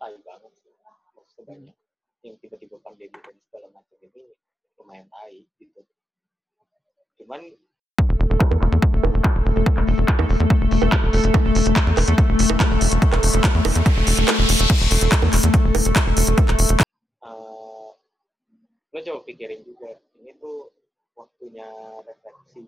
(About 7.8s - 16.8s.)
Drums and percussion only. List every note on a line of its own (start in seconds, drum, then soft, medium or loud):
7.98 kick loud
8.19 open hi-hat loud
8.30 closed hi-hat medium
8.40 kick loud
8.40 clap loud
8.51 high bongo soft
8.61 clap soft
8.61 open hi-hat loud
8.72 closed hi-hat medium
8.82 kick loud
9.03 open hi-hat loud
9.03 high bongo medium
9.14 closed hi-hat medium
9.24 kick loud
9.24 clap loud
9.45 open hi-hat loud
9.56 closed hi-hat medium
9.66 kick loud
9.66 high bongo soft
9.77 clap soft
9.87 open hi-hat loud
9.98 closed hi-hat medium
10.08 kick loud
10.08 clap loud
10.19 high bongo medium
10.29 open hi-hat loud
10.40 closed hi-hat medium
10.50 kick loud
10.50 closed hi-hat medium
10.71 open hi-hat loud
10.82 closed hi-hat medium
10.82 high bongo soft
10.92 kick loud
10.92 clap loud
10.92 closed hi-hat medium
11.13 open hi-hat loud
11.24 closed hi-hat medium
11.34 kick loud
11.34 closed hi-hat medium
11.34 high bongo medium
11.55 open hi-hat loud
11.66 closed hi-hat medium
11.76 kick loud
11.76 clap loud
11.76 closed hi-hat medium
11.97 clap soft
11.97 open hi-hat loud
11.97 high bongo soft
12.08 closed hi-hat medium
12.18 kick loud
12.18 closed hi-hat medium
12.39 open hi-hat loud
12.50 closed hi-hat medium
12.50 high bongo medium
12.60 kick loud
12.60 clap loud
12.60 closed hi-hat medium
12.81 open hi-hat loud
12.92 closed hi-hat medium
13.02 kick loud
13.02 closed hi-hat medium
13.13 clap soft
13.13 high bongo soft
13.23 open hi-hat loud
13.33 closed hi-hat medium
13.44 kick loud
13.44 clap loud
13.44 closed hi-hat medium
13.65 open hi-hat loud
13.65 high bongo medium
13.75 closed hi-hat medium
13.86 kick loud
13.86 closed hi-hat medium
14.07 open hi-hat loud
14.17 closed hi-hat medium
14.28 clap loud
14.28 closed hi-hat medium
14.28 high bongo soft
14.49 open hi-hat loud
14.59 closed hi-hat medium
14.70 kick loud
14.70 closed hi-hat medium
14.70 crash medium
14.91 open hi-hat loud
15.01 closed hi-hat medium
15.12 kick loud
15.12 clap loud
15.12 closed hi-hat medium
15.22 high bongo soft
15.33 clap soft
15.33 open hi-hat loud
15.43 closed hi-hat medium
15.54 kick loud
15.54 closed hi-hat medium
15.75 open hi-hat loud
15.75 high bongo medium
15.85 closed hi-hat medium
15.96 kick loud
15.96 clap loud
15.96 closed hi-hat medium
16.17 open hi-hat loud
16.27 closed hi-hat medium
16.38 kick loud
16.38 closed hi-hat medium
16.38 high bongo soft
16.48 clap soft
16.59 open hi-hat loud
16.69 closed hi-hat medium
16.80 kick loud
16.80 clap loud
16.80 closed hi-hat medium